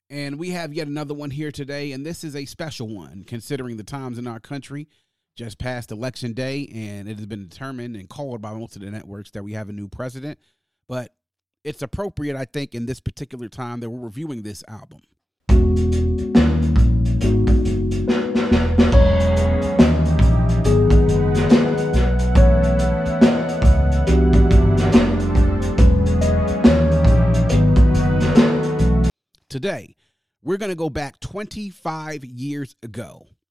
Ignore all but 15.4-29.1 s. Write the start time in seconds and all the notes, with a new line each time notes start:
15.49 E1 G#3 B3 C#4 F#4, kick, closed hi-hat
15.76 closed hi-hat
15.92 closed hi-hat
16.18 muted fretless electric bass stroke, closed hi-hat
16.35 D#2 E3 A#3 C#4 E4, snare, closed hi-hat
16.43 G3
16.62 closed hi-hat
16.76 A#1, kick, closed hi-hat
17.05 closed hi-hat
17.21 G#1 G#3 B3 D#4 F#4, closed hi-hat
17.47 kick, closed hi-hat
17.65 F#1, closed hi-hat
17.91 closed hi-hat
18.08 B4, snare
18.35 snare
18.51 E1, snare
18.78 snare
18.91 E1 E3 F#3 G#3 B3 C#4 G#4 C#5, kick, crash
19.20 closed hi-hat
19.36 closed hi-hat
19.62 muted fretless electric bass stroke, closed hi-hat
19.77 D#2 E3 G3 C#4 D#4 E4 G4 D#5, snare, closed hi-hat
20.05 closed hi-hat
20.19 A#1, kick, closed hi-hat
20.49 closed hi-hat
20.63 G#1 D#3 F#3 G#3 B3 D#4 G#4 B4 F#5, closed hi-hat
20.90 kick, closed hi-hat
21.08 F#1, closed hi-hat
21.35 snare, closed hi-hat
21.50 B4, snare, closed hi-hat
21.78 closed hi-hat
21.92 B1 B3 E4 A4, snare, closed hi-hat
22.19 closed hi-hat
22.35 E3 A3 C#4 C#5, kick, closed hi-hat
22.63 closed hi-hat
22.79 closed hi-hat
23.06 muted fretless electric bass stroke, closed hi-hat
23.21 D#5, snare, closed hi-hat
23.49 closed hi-hat
23.62 C#2, kick, closed hi-hat
23.92 closed hi-hat
24.07 C2 C3 E3 B3 D4 E4 F#4 G4, closed hi-hat
24.33 kick, closed hi-hat
24.51 G1, kick, closed hi-hat
24.77 snare, closed hi-hat
24.92 F1 F3 G3 A3 C4 D4 A4, snare, closed hi-hat
25.20 closed hi-hat
25.35 kick, closed hi-hat
25.62 closed hi-hat
25.78 E1 E3 F#3 G#3 B3 C#4 G#4 B4, kick, closed hi-hat
26.06 closed hi-hat
26.21 D#5, closed hi-hat
26.47 muted fretless electric bass stroke, closed hi-hat
26.63 D#2 E3 G3 D#4 E4 G4 C#5, snare, closed hi-hat
26.67 C#4
26.92 closed hi-hat
27.05 A#1, kick, closed hi-hat
27.34 closed hi-hat
27.49 G#1 D#3 F#3 B3 D#4 F#4 B4, closed hi-hat
27.76 kick, closed hi-hat
27.94 F#1, closed hi-hat
28.20 snare, closed hi-hat
28.35 A4, snare, closed hi-hat
28.63 closed hi-hat
28.78 B1 E3 A3 B3 C#4 A4 E5, closed hi-hat
29.04 closed hi-hat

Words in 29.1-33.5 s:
Today, we're going to go back 25 years ago